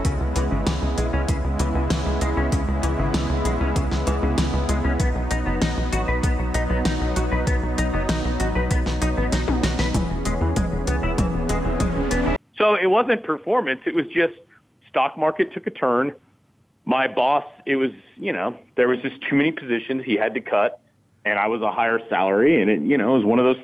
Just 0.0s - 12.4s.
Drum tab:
HH |x-x-x-x-x-x-x-x-|x-x-x-x-x-x-x-x-|x-x-x-x-x-x-x-x-|x-x-x-x-x-x-x-x-|
SD |----o-------o---|----o----o--o---|----o-------o---|----o----o--o-oo|
T1 |----------------|----------------|----------------|-------------o--|
T2 |----------------|----------------|----------------|----------------|
BD |o-------o-------|o-------o-------|o-------o-------|o-------o-------|

HH |x-x-x-x-x-x-x-x-|
SD |----------------|
T1 |----------------|
T2 |o---o---o---o---|
BD |o---o---o---o---|